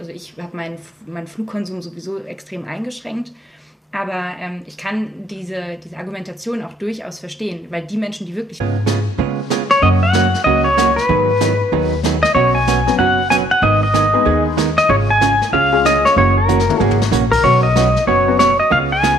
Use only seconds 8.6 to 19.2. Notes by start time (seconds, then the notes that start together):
Already playing: G#2 C#3 G#3 B3 F4 G#4
8.86 C#3 G#3 B3 F4 G#4, snare, hi-hat pedal
9.18 C#3 G#3 B3 F4 G#4, brush sweep
9.50 C#3 G#3 B3 F4 G#4, snare, hi-hat pedal
9.70 C#5, snare
9.82 F#2 C#3 F#3 A#3 C#4 F#4 D#5, brush sweep
10.03 F#5
10.13 C#3 F#3 A#3 C#4 F#4, snare, hi-hat pedal
10.34 snare
10.44 C#2 C#3 F#3 A#3 C#4 F#4 D#5, brush sweep
10.64 C#5
10.77 C#3 F#3 A#3 C#4 F#4, snare, hi-hat pedal
10.96 B4, snare
11.09 G#2 D#3 F#3 B3 D#4 G#4, brush sweep
11.41 D#3 F#3 B3 D#4 G#4, snare, hi-hat pedal
11.72 D#2 D#3 F#3 B3 D#4 G#4, brush sweep
12.03 D#3 F#3 B3 D#4 G#4, snare, hi-hat pedal
12.23 D#5, snare
12.35 B1 B2 F#3 B3 C#4 F#4 C#5, brush sweep
12.55 G#5
12.67 B2 F#3 B3 C#4 F#4, snare, hi-hat pedal
12.87 F#3 B3 C#4 F#4, snare
12.99 F#1 B2 F#3 B3 C#4 F#4 F#5, brush sweep
13.30 B2 F#3 B3 C#4 F#4 G#5, snare, hi-hat pedal
13.51 F#5
13.62 G#1 D#3 G#3 B3 D#4 G#4 D#5, brush sweep
13.83 D#5
13.94 D#3 G#3 B3 D#4 G#4, snare, hi-hat pedal
14.13 G#3 B3 D#4 G#4
14.25 D#2 D#3 G#3 B3 D#4 G#4, brush sweep
14.57 D#3 G#3 B3 D#4 G#4, snare, hi-hat pedal
14.78 D#5, snare
14.89 G#1 C#3 G#3 C#4 F4 G#4 C#5, brush sweep
15.10 G#5
15.21 C#3 G#3 C#4 F4 G#4, snare, hi-hat pedal
15.42 snare
15.53 C#2 C#3 G#3 C#4 F4 G#4 F5, brush sweep
15.73 G#3 C#4 F4 G#4
15.85 C#3 G#3 C#4 F4 G#4 D#5, snare, hi-hat pedal
16.05 C#5, snare
16.16 F#1 C#3 E3 A#3 C#4 F#4 C#5, brush sweep
16.37 A#4
16.48 C#3 E3 A#3 C#4 F#4, hi-hat pedal, mid tom
16.59 snare
16.69 A#3 C#4 E4 F#4, mid tom
16.80 G#1 C#3 E3 A#3 C#4 F#4 G#4, floor tom
16.91 floor tom
17.01 snare
17.11 A#1 C#3 E3 A#3 C#4 F#4, snare, hi-hat pedal
17.32 A#4, kick, crash
17.44 B1 B2 F#3 B3 C#4 F#4 C#5, brush sweep
17.63 D#5
17.76 B2 F#3 B3 C#4 F#4, snare, hi-hat pedal
17.96 snare
18.07 F#1 B2 F#3 B3 C#4 F#4 C#5, brush sweep
18.28 F#3 B3 C#4 F#4
18.39 B2 F#3 B3 C#4 F#4 C#5, snare, hi-hat pedal
18.60 D#5
18.70 C#2 C#3 G#3 B3 F4 G#4 F5, brush sweep
18.92 G#5
19.03 C#3 G#3 B3 F4 G#4, snare, hi-hat pedal